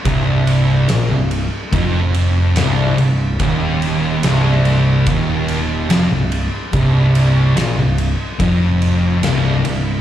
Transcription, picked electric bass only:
\new Staff \with { instrumentName = "Picked electric bass" } { \clef bass \time 4/4 \key c \minor \tempo 4 = 72 c,,4 bes,,16 c,,8 r16 f,,4 c,,8 c,,8 | ees,,4 c,,4 ees,,4 f,,16 c,,8 r16 | c,,4 bes,,16 c,,8 r16 f,,4 c,,8 c,,8 | }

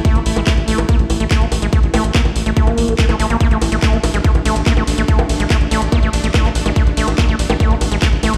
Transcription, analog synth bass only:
\new Staff \with { instrumentName = "Analog synth bass" } { \clef bass \time 4/4 \tempo 4 = 143 r16 a,,16 a,,16 a,,16 r16 a,,16 a,,16 a,,16 r16 a,,16 a,,16 a,,16 r16 a,,16 a,,16 a,,16 | r16 a,,16 a,,16 a,,16 r16 a,,16 a,,16 a,,16 r16 a,,16 a,,16 a,,16 r16 a,,16 a,,16 a,,16 | r16 a,,16 a,,16 a,,16 r16 a,,16 a,,16 a,,16 r16 a,,16 a,,16 a,,16 r16 a,,16 a,,16 a,,16 | r16 a,,16 a,,16 a,,16 r16 a,,16 a,,16 a,,16 r16 a,,16 a,,16 a,,16 r16 a,,16 a,,16 a,,16 |
r16 a,,16 a,,16 a,,16 r16 a,,16 a,,16 a,,16 r16 a,,16 a,,16 a,,16 r16 a,,16 a,,16 a,,16 | }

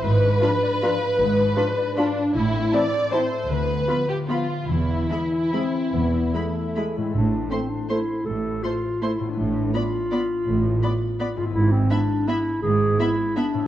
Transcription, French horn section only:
\new Staff \with { instrumentName = "French horn section" } { \time 3/4 \key a \minor \tempo 4 = 160 r4 <eis d'>4 <eis d'>4 | r4 <eis d'>4 <eis d'>4 | r4 <e c'>4 <e c'>4 | r4 <f b>4 <f b>4 |
r4 e4 c'4 | b4 a4. gis8 | r2. | r2. |
r2. | r2. | r2. | r2. | }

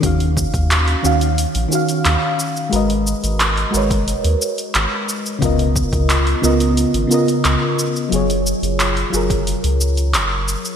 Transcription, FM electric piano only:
\new Staff \with { instrumentName = "FM electric piano" } { \time 4/4 \key ees \minor \tempo 4 = 89 <ees des' ges' f''>4. <ees des' ges' f''>4 <ees des' ges' f''>4. | <aes ges' bes' ces'' ees''>4. <aes ges' bes' ces'' des''>2~ <aes ges' bes' ces'' des''>8 | <des ces' f' bes' ees''>4. <des ces' f' bes' ees''>4 <des ces' f' bes' ees''>4. | <ges f' aes' des''>4. <ges f' aes' bes'>2~ <ges f' aes' bes'>8 | }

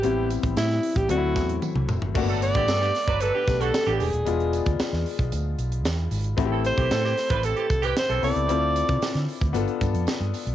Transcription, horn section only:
\new Staff \with { instrumentName = "Horn section" } { \time 4/4 \key g \major \tempo 4 = 114 r1 | r16 <fis d' a'>16 r16 <d b g'>16 <fis d' a'>16 <d b g'>16 r16 <fis d' b'>16 <fis d' a'>16 <d b g'>16 r16 <d b fis'>16 r16 <d b g'>8 r16 | r1 | r16 <e c' a'>16 r16 <e c' g'>16 <e c' a'>16 <e c' g'>16 r16 <g e' b'>16 <e c' a'>16 <e c' g'>16 r16 <e c' g'>16 r16 <e c' a'>8 r16 |
r1 | }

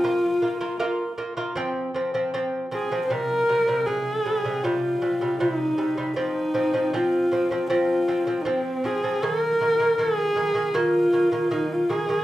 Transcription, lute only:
\new Staff \with { instrumentName = "Lute" } { \clef bass \time 4/4 \key f \minor \tempo 4 = 78 <bes f'>8 <bes f'>16 <bes f'>16 <bes f'>8 <bes f'>16 <bes f'>16 <f c'>8 <f c'>16 <f c'>16 <f c'>8 <f c'>16 <f c'>16 | <c g>8 <c g>16 <c g>16 c8 <c g>16 <c g>16 <c g>8 <c g>16 <c g>16 <c g>8 <c g>16 <c g>16 | <f c'>8 <f c'>16 <f c'>16 <f c'>8 <f c'>16 <f c'>16 <f c'>8 <f c'>16 <f c'>16 <f c'>8 <f c'>16 <f c'>16 | <ees bes>8 <ees bes>16 <ees bes>16 <ees bes>8 <ees bes>16 <ees bes>16 <ees bes>8 <ees bes>16 <ees bes>16 <ees bes>8 <ees bes>16 <ees bes>16 | }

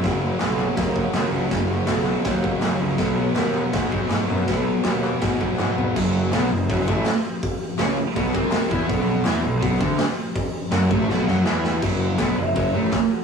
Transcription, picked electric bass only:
\new Staff \with { instrumentName = "Picked electric bass" } { \clef bass \time 4/4 \key b \lydian \tempo 4 = 163 fis,,4 b,,4 dis,4 dis,8 cis,8 | fis,,4 b,,4 dis,4 dis,8 cis,8 | b,,4 dis,4 gis,4 gis,8 fis,8 | b,,4 dis,4 gis,4 gis,8 gis,,8 |
fis,,4 b,,8 fis,,8 fis,,8 a,,8 r4 | r4 cis,8 r8 b,,8 bis,,4 e,8 | b,,4 e,8 b,,8 b,,8 d,8 r4 | r4 fis,8 a,,8 b,,8 fis,8 e,4 |
fis,,4 b,,8 fis,,8 fis,,8 a,,8 r4 | }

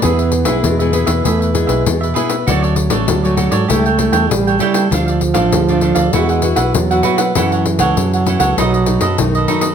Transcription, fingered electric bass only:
\new Staff \with { instrumentName = "Fingered electric bass" } { \clef bass \time 4/4 \key e \mixolydian \tempo 4 = 98 e,8. b,,16 e,8. e,16 e,8. b,,16 e,8 r8 | d,8. a,,16 d,8. gis,16 cis,8. e,16 a,,8 r8 | d,8. a,,16 d,8. d,16 e,8. b,,16 e,8 r8 | fis,8. cis,16 fis,8. cis,16 b,,8. fis,16 b,,8 r8 | }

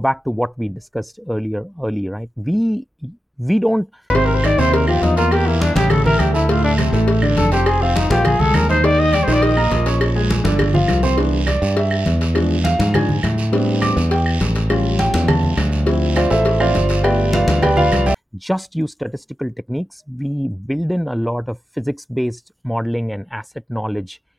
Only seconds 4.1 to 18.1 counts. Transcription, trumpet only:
\new Staff \with { instrumentName = "Trumpet" } { \time 4/4 \key d \minor \tempo 4 = 205 \tuplet 3/2 { c''8 bes'8 c''8 } d''8 c''8 bes'8 g'8 ees'8 f'8 | g'8 bes8 d'8 g'8 a'8 bes'8 g'8 e'8 | f'8 d'8 r2 a'8 g'8 | aes'8 c'8 ees'8 g'8 aes'8 a'8 bes'8 c''8 |
d''8 ees''8 \tuplet 3/2 { d''8 c''8 d''8 } ees''2 | r1 | \key c \major r1 | r1 |
r1 | r1 | r1 | r1 | }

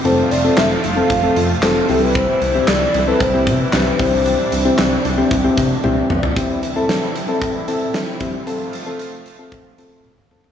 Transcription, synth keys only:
\new Staff \with { instrumentName = "Synth keys" } { \time 4/4 \key c \major \tempo 4 = 114 <c' f' a'>8 r16 <c' f' a'>8 r8 <c' f' a'>16 r16 <c' f' a'>8 r16 <c' f' a'>8 <c' e' g'>8~ | <c' e' g'>8 r16 <c' e' g'>8 r8 <c' e' a'>16 r16 <c' e' g'>8 r16 <c' e' g'>8 <c' e' g'>8~ | <c' e' g'>8 r16 <c' e' g'>8 r8 <c' e' g'>16 r16 <c' e' g'>8 r16 <c' e' g'>8 r8 | <c' e' g'>8 r16 <c' e' a'>8 r8 <c' e' a'>8 r16 <c' e' a'>8 r8 <c' e' g'>16 r16 |
<c' f' a'>8 r16 <c' f' a'>8 r8 <c' f' a'>8 r16 <c' f' a'>8 r8 <c' f' a'>16 r16 | }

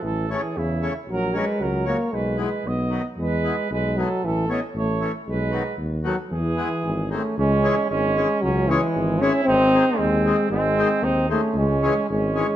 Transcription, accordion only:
\new Staff \with { instrumentName = "Accordion" } { \clef bass \time 2/4 \key e \major \tempo 4 = 115 r8 <e a cis'>8 r8 <e a cis'>8 | r8 <fis ais cis'>8 r8 <fis ais cis'>8 | r8 <e gis b>8 r8 <dis fis b>8 | r8 <e gis b>8 r8 <e gis b>8 |
r8 <e a cis'>8 r8 <e a cis'>8 | r8 <dis fis b>8 r8 <dis fis b>8 | r8 <e gis b>8 r8 <dis gis bis>8 | \key cis \minor r8 <e gis cis'>8 r8 <e gis cis'>8 |
r8 <e gis cis'>8 r8 <e gis cis'>8 | r8 <dis gis bis>8 r8 <dis gis bis>8 | r8 <dis gis bis>8 r8 <dis gis bis>8 | r8 <e gis cis'>8 r8 <e gis cis'>8 | }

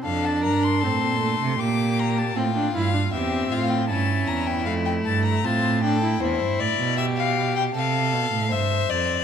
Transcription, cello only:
\new Staff \with { instrumentName = "Cello" } { \clef bass \time 4/4 \key f \major \tempo 4 = 78 f,8 g,8 a,16 bes,8 c16 bes,4 a,8 g,8 | e,8 a,8 g,8 e,8 f,8 g,8 a,4 | e,16 g,16 a,16 b,4~ b,16 c8 b,16 a,16 g,8 f,8 | }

